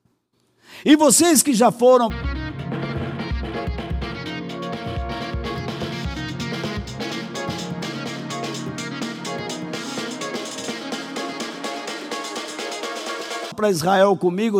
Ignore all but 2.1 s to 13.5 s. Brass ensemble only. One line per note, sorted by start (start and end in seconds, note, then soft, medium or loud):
3.54 3.66 A#3 medium
3.54 3.66 F4 medium
3.54 3.66 C#5 loud
4.49 5.42 A#3 loud
4.49 5.42 F4 medium
4.49 5.42 C#5 loud
5.45 5.56 A#3 medium
5.45 5.56 F4 medium
5.45 5.56 C#5 medium
7.35 7.47 A#3 medium
7.35 7.47 F4 medium
7.35 7.47 C#5 medium
8.31 8.42 A#3 medium
8.31 8.42 F4 medium
8.31 8.42 C#5 loud
9.26 9.37 A#3 medium
9.26 9.37 F4 medium
9.26 9.37 C#5 loud
10.21 10.33 A#3 medium
10.21 10.33 F4 medium
10.21 10.33 C#5 loud
11.16 11.28 A#3 medium
11.16 11.28 F4 medium
11.16 11.28 C#5 loud
11.64 11.75 A#3 medium
11.64 11.75 F4 medium
11.64 11.75 C#5 loud
12.12 12.23 A#3 medium
12.12 12.23 F4 medium
12.12 12.23 C#5 loud
12.59 12.71 A#3 medium
12.59 12.71 F4 medium
12.59 12.71 C#5 loud
12.83 12.95 A#3 medium
12.83 12.95 F4 medium
12.83 12.95 C#5 loud
13.07 13.18 A#3 loud
13.07 13.18 F4 medium
13.07 13.18 C#5 loud
13.31 13.42 A#3 loud
13.31 13.42 F4 medium
13.31 13.42 C#5 loud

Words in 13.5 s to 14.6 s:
para Israel comigo